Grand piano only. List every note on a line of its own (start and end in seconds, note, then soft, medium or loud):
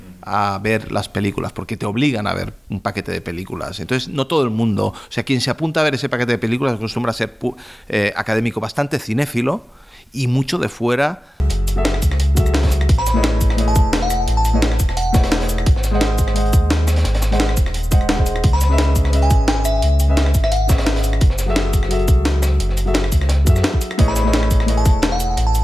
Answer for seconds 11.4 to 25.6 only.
11.40 11.74 F#3 medium
11.40 11.74 F#4 medium
11.40 11.75 G#4 medium
11.40 11.75 A4 medium
11.40 11.76 E5 medium
11.76 11.92 F#3 medium
11.76 11.93 F#4 medium
11.76 11.93 G#4 medium
11.76 11.93 A4 medium
11.76 11.93 E5 loud
12.35 12.87 F#3 medium
12.35 12.87 F#4 medium
12.35 12.88 G#4 medium
12.35 12.88 A4 medium
12.39 12.89 E5 medium
13.13 13.55 A3 medium
13.13 13.56 E4 medium
13.13 13.56 G#4 medium
13.13 13.57 B4 medium
13.13 13.57 C#5 medium
13.18 13.57 D#5 loud
13.56 14.51 A3 medium
13.56 14.51 E4 medium
13.56 14.52 G#4 medium
13.56 14.52 B4 medium
13.56 14.53 C#5 medium
13.60 14.53 D#5 medium
14.53 14.70 A3 medium
14.53 14.70 E4 medium
14.53 14.70 G#4 medium
14.53 14.70 B4 medium
14.53 14.71 C#5 medium
14.53 14.71 D#5 medium
15.12 15.64 A3 medium
15.12 15.65 E4 medium
15.12 15.65 G#4 medium
15.12 15.66 B4 medium
15.12 15.66 C#5 medium
15.16 15.66 D#5 medium
15.91 16.32 G#3 medium
15.91 16.33 G#4 medium
15.91 16.34 C5 medium
15.91 16.34 D#5 medium
15.95 16.35 F#5 loud
16.34 17.29 G#3 medium
16.34 17.29 G#4 medium
16.34 17.30 C5 medium
16.34 17.30 D#5 medium
16.34 17.31 F#5 medium
17.31 17.47 G#3 medium
17.31 17.48 G#4 medium
17.31 17.48 C5 medium
17.31 17.48 D#5 medium
17.31 17.48 F#5 medium
17.91 18.06 G#3 medium
17.91 18.07 G#4 medium
17.91 18.07 C5 medium
17.91 18.07 D#5 medium
17.91 18.07 F#5 loud
18.08 18.16 G#3 medium
18.08 18.16 G#4 medium
18.08 18.16 C5 medium
18.08 18.17 D#5 medium
18.08 18.17 F#5 medium
18.18 18.43 G#3 medium
18.18 18.43 G#4 medium
18.18 18.43 C5 medium
18.18 18.43 D#5 medium
18.69 19.10 C#4 medium
18.69 19.11 G#4 medium
18.69 19.11 B4 medium
18.69 19.12 D#5 medium
18.69 19.12 E5 loud
19.11 20.06 C#4 medium
19.11 20.06 G#4 medium
19.11 20.07 B4 medium
19.11 20.07 D#5 medium
19.15 20.08 E5 medium
20.08 20.25 C#4 medium
20.08 20.25 G#4 medium
20.08 20.25 B4 medium
20.08 20.25 D#5 medium
20.08 20.26 E5 medium
20.67 21.19 C#4 medium
20.67 21.20 G#4 medium
20.67 21.20 B4 medium
20.67 21.21 D#5 medium
20.71 21.21 E5 loud
21.46 21.87 F#3 medium
21.46 21.88 F#4 medium
21.46 21.89 G#4 medium
21.46 21.89 A4 medium
21.46 21.90 E5 loud
21.89 22.83 F#3 medium
21.89 22.84 F#4 medium
21.89 22.84 G#4 medium
21.89 22.85 A4 medium
21.89 22.85 E5 loud
22.86 23.02 F#3 medium
22.86 23.02 F#4 medium
22.86 23.03 G#4 medium
22.86 23.03 A4 medium
22.86 23.03 E5 medium
23.45 23.97 F#3 medium
23.45 23.97 F#4 medium
23.45 23.97 G#4 medium
23.45 23.98 A4 medium
23.49 23.99 E5 loud
23.98 24.21 A3 loud
23.98 24.21 E4 loud
23.98 24.22 G#4 medium
23.98 24.22 B4 medium
23.98 24.22 C#5 loud
23.98 24.22 D#5 loud
24.23 24.65 A3 medium
24.23 24.65 E4 medium
24.23 24.66 G#4 medium
24.23 24.66 B4 medium
24.23 24.67 C#5 medium
24.27 24.67 D#5 loud
24.66 25.61 A3 medium
24.66 25.61 E4 medium
24.66 25.62 G#4 medium
24.66 25.62 B4 medium
24.66 25.62 C#5 medium
24.66 25.63 D#5 medium